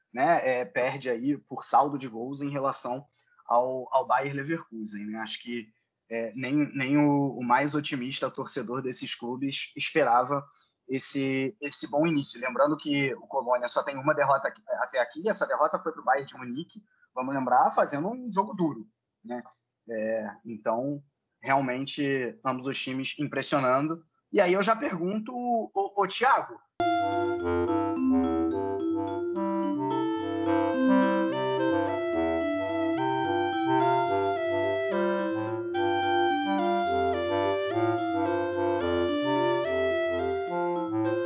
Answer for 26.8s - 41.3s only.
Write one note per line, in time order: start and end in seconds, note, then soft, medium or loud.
26.80 27.06 E4 medium
26.80 27.35 F5 loud
26.97 27.34 G2 medium
27.12 27.34 F4 medium
27.39 27.63 F2 loud
27.39 27.62 F4 medium
27.66 27.91 G2 medium
27.66 27.90 E4 medium
27.96 28.18 C4 medium
28.09 28.45 E2 medium
28.24 28.46 E4 medium
28.50 28.75 G2 medium
28.50 28.74 G4 medium
28.80 29.02 E4 medium
28.92 29.17 G2 medium
29.07 29.30 F4 medium
29.34 29.71 G3 medium
29.34 29.58 E4 medium
29.63 29.85 D4 medium
29.76 30.00 C3 medium
29.90 30.13 E4 medium
29.90 30.48 A4 medium
30.18 30.42 G2 medium
30.18 30.41 E4 medium
30.46 30.70 G2 medium
30.46 30.69 E4 medium
30.46 31.34 C5 medium
30.74 30.96 C4 medium
30.88 31.24 G3 medium
31.02 31.24 E4 medium
31.30 31.66 C3 medium
31.30 31.53 G4 medium
31.30 31.59 D5 medium
31.58 31.80 E4 medium
31.58 31.89 C5 medium
31.71 31.95 G2 medium
31.86 32.08 F4 medium
31.86 33.00 E5 medium
32.13 32.37 E2 medium
32.13 32.36 E4 medium
32.41 32.63 D4 medium
32.55 32.91 G2 medium
32.69 32.92 E4 medium
32.97 33.21 C3 medium
32.97 33.20 E4 medium
32.97 33.80 G5 medium
33.25 33.49 G2 medium
33.25 33.47 F4 medium
33.53 33.75 E4 medium
33.66 34.02 C3 medium
33.80 34.03 F4 medium
33.80 34.39 F5 loud
34.08 34.32 G2 medium
34.08 34.30 G4 medium
34.36 34.58 F4 medium
34.36 34.94 E5 loud
34.49 34.74 G2 medium
34.63 34.86 G4 medium
34.91 35.28 G3 medium
34.91 35.14 F4 medium
34.91 35.48 C5 medium
35.19 35.41 E4 medium
35.33 35.57 A2 medium
35.47 35.69 F4 medium
35.75 35.99 G2 medium
35.75 35.97 F4 medium
35.75 36.60 G5 loud
36.02 36.27 G2 medium
36.02 36.25 F4 medium
36.30 36.53 D4 medium
36.44 36.81 G3 medium
36.59 36.81 F4 medium
36.59 37.15 F5 loud
36.86 37.22 F2 medium
36.86 37.09 G4 medium
37.14 37.37 F4 medium
37.14 37.72 D5 medium
37.28 37.52 G2 loud
37.43 37.65 G4 medium
37.70 37.94 A2 medium
37.70 37.93 F4 medium
37.70 38.27 F5 medium
37.98 38.20 E4 medium
38.11 38.48 G2 medium
38.26 38.48 F4 medium
38.26 38.82 C5 medium
38.53 38.77 G2 loud
38.53 38.76 F4 medium
38.80 39.05 F2 loud
38.80 39.03 F4 medium
38.80 39.66 D5 loud
39.09 39.31 D4 medium
39.23 39.59 C3 medium
39.36 39.59 F4 medium
39.64 39.89 F2 medium
39.64 39.86 G4 medium
39.64 40.21 E5 medium
39.91 40.14 F4 medium
40.07 40.31 F2 medium
40.19 40.42 G4 medium
40.19 40.76 F5 medium
40.47 40.84 F3 medium
40.47 40.70 F4 medium
40.76 40.98 E4 medium
40.90 41.14 A2 medium
41.05 41.25 F4 medium
41.05 41.25 C5 medium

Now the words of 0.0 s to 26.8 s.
né, é, perde aí por saldo de gols em relação ao, ao Bayer Leverkusen. Né? Acho que é, nem, nem o, o, mais otimista torcedor desses clubes esperava esse, esse bom início. Lembrando que o Colônia só tem uma derrota aqui, até aqui, essa derrota foi para o Bayern de Munique, vamos lembrar, fazendo um jogo duro. Né? É, então, realmente, ambos os times impressionando. E aí eu já pergunto, o, o Thiago,